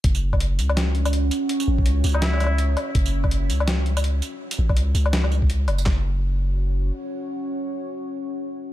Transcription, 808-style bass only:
0.04 F#1
0.59 C#2
1.67 A1
1.86 C#2
2.04 C#2
2.95 F#1
3.49 C#2
4.58 A1
4.76 C#2
4.94 C#2
5.67 F#1
5.86 F#1

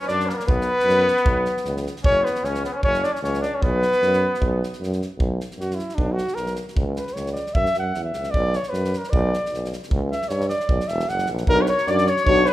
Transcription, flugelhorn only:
0.08 D5
0.27 A#4
0.33 A#4 B4
0.46 B4
2.05 C#5
2.25 B4
2.45 C#5
2.65 B4
2.77 C#5
2.84 C#5
3.04 D5
3.14 C#5
3.24 C#5
3.43 D5
3.55 C#5
3.63 B4
5.60 F#4
5.75 E4
5.95 D4
6.13 F#4
6.35 A#4
6.97 B4
7.14 C#5
7.33 D5
7.54 E5
7.79 F#5
8.04 E5
8.31 D5
8.56 C#5
8.69 B4
8.98 A#4
9.10 D5
10.11 E5
10.29 C#5
10.49 D5
10.88 E5
11.09 F#5
11.50 A#4
11.62 C#5
11.66 B4 C#5
11.88 D5
12.08 C#5
12.27 C#5
12.46 B4

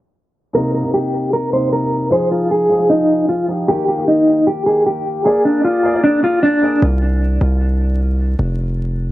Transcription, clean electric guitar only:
0.55 A#4
0.74 A#4
0.94 G4
1.33 A#4
1.53 C5
1.73 A#4
2.12 C5
2.31 F4
2.51 G#4
2.90 D#4
3.29 F4
3.68 G4
3.88 G4
4.08 D#4
4.47 G4
4.66 G#4
4.86 G4
5.26 G#4
5.45 D4
5.64 F4
6.04 D4
6.24 F4
6.43 D4

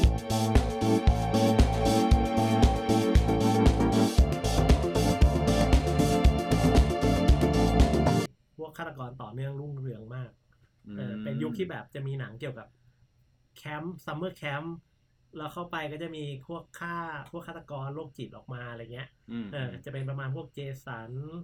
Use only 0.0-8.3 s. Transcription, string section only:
0.04 A#3 A4 C#5 G5
4.19 C4 A4 D5 F5

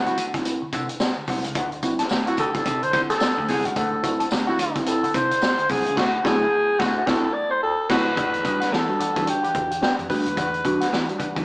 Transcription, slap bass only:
0.17 D3
0.62 muted slap bass stroke
0.73 C3
1.28 C2
1.44 C#2
1.55 D2
2.00 muted slap bass stroke
2.11 D2
2.38 D3
2.66 C3
2.94 D3
3.38 D2
3.49 C2
3.65 C#2
3.76 D2
4.21 muted slap bass stroke
4.31 D2
4.59 D3
5.03 muted slap bass stroke
5.15 C3
5.70 C2
5.87 C#2
5.97 D2
6.25 D2
6.80 D2
7.07 D2
7.90 D2
8.17 E2
8.45 E2
8.72 E3
9.00 muted slap bass stroke
9.16 E3
9.55 E2
9.99 F2
10.10 D2
10.27 D#2
10.37 E2
10.65 E2
10.92 E3
11.20 muted slap bass stroke
11.36 E3

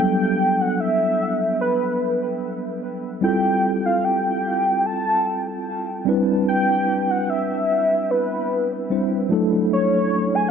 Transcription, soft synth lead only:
0.00 G5
0.61 F#5
0.80 E5
1.61 B4
3.23 G5
3.86 F5
4.04 G5
4.86 A5
6.48 G5
7.11 F#5
7.29 E5
8.11 B4
9.73 C#5
10.35 G#5

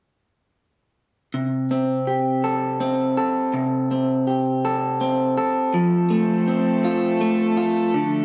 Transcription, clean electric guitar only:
1.34 C3
1.71 C4
2.07 G4
2.44 A4
2.80 C4
3.17 A4
3.54 C3
3.91 C4
4.27 G4
4.65 A4
5.01 C4
5.38 A4
5.74 F3
6.10 A3
6.48 C4
6.85 F4
7.21 A3
7.57 F4
7.94 D3

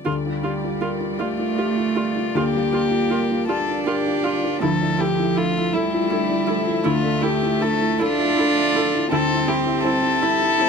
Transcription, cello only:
0.05 G3
1.20 A3
2.36 A#3
3.50 D4
4.61 F3
5.72 G3
6.85 A3
8.00 D4
9.12 C4
10.23 E4

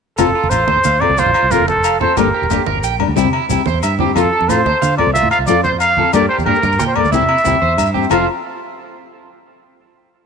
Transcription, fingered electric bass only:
0.18 F1
0.43 F1
0.51 A1
0.68 D2
0.85 D2
1.09 C2
1.26 A1
1.43 C2
1.51 F1
2.17 G1
2.42 E1
2.51 G1
2.67 G1
2.84 A#1
3.08 D2
3.17 C2
3.25 C3
3.50 C2
3.67 E2
3.84 G2
4.16 F2
4.41 F2
4.49 A2
4.66 D2
4.82 D3
5.07 C2
5.23 A2
5.39 C2
5.47 F2
6.14 G2
6.38 E2
6.46 G2
6.63 G2
6.79 A#2
7.04 D2
7.12 C2
7.21 C3
7.46 C2
7.62 E2
7.77 G2
8.11 F1

